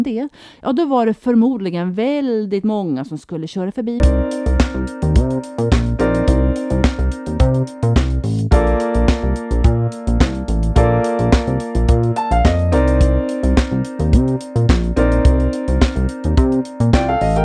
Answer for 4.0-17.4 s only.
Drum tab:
HH |x-xx--xxxxxx-xxx|x-xx-xxxxxxx-xox|xxxx--xxx-xx-xxx|x-xx-xxxxxxx-xxx|
CP |----x-------x---|----x-------x---|----x-------x---|----x-------x---|
SD |----o-------o---|----o-------o---|----o-------o---|----o-------o---|
BD |o---o---o---o---|o---o---o---o---|o---o---o---o---|o---o---o---o---|

HH |x-xx--xxxxxx-xxx|xxxx-xxxxxxx--ox|
CP |----x-------x---|----x-------x---|
SD |----o-------o---|----o-------o---|
BD |o---o---o---o---|o---o---o---o---|